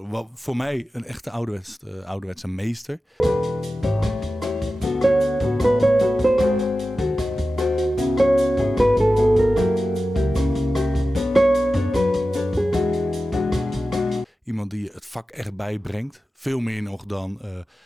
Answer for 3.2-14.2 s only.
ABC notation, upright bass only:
X:1
M:4/4
L:1/8
Q:1/4=152
K:Emix
V:1 name="Upright bass" clef=bass
E,,,3 G,,, A,,, E,,3 | D,,3 A,,, A,,, A,,,3 | G,,,3 ^D,, D,, D,,3 | C,,3 G,,, G,,, G,,,3 |
F,,3 C,, C,, C,,3 | B,,,3 F,, F,, F,,3 | E,,3 B,,, B,,, B,,,3 |]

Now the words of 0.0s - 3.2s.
voor mij een echte ouderwetse, eh, ouderwetse meester.